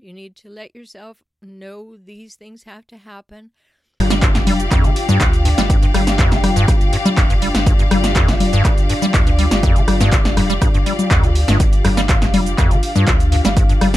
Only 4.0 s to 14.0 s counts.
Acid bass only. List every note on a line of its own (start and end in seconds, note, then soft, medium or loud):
4.10 4.14 G3 loud
4.22 4.29 G2 medium
4.35 4.39 G2 medium
4.47 4.54 G3 medium
4.71 4.86 F2 loud
4.84 4.91 D3 medium
5.09 5.19 G2 loud
5.21 5.25 A#2 medium
5.45 5.49 G2 medium
5.58 5.62 G3 loud
5.70 5.77 G2 medium
5.82 5.86 G2 medium
5.94 6.01 G3 medium
6.19 6.33 F2 loud
6.32 6.38 D3 medium
6.56 6.66 G2 loud
6.68 6.72 A#2 medium
6.93 6.97 G2 medium
7.05 7.09 G3 loud
7.17 7.24 G2 medium
7.30 7.34 G2 medium
7.42 7.49 G3 medium
7.67 7.74 G2 medium
7.79 7.83 G2 medium
7.91 7.98 G3 medium
8.16 8.30 F2 loud
8.28 8.35 D3 medium
8.53 8.63 G2 loud
8.65 8.69 A#2 medium
8.89 8.94 G2 medium
9.02 9.06 G3 loud
9.14 9.21 G2 medium
9.27 9.31 G2 medium
9.39 9.46 G3 medium
9.63 9.77 F2 loud
9.76 9.83 D3 medium
10.01 10.10 G2 loud
10.12 10.17 A#2 medium
10.37 10.41 G2 medium
10.50 10.54 G3 loud
10.62 10.69 G2 medium
10.74 10.78 G2 medium
10.86 10.93 G3 medium
11.11 11.25 F2 loud
11.23 11.30 D3 medium
11.48 11.58 G2 loud
11.85 11.89 G2 medium
11.97 12.01 G3 loud
12.09 12.16 G2 medium
12.22 12.26 G2 medium
12.34 12.41 G3 medium
12.58 12.73 F2 loud
12.71 12.78 D3 medium
12.96 13.05 G2 loud
13.08 13.12 A#2 medium
13.32 13.36 G2 medium
13.45 13.49 G3 loud
13.57 13.64 G2 medium
13.69 13.73 G2 medium
13.81 13.88 G3 medium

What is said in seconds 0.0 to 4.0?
You need to let yourself know these things have to happen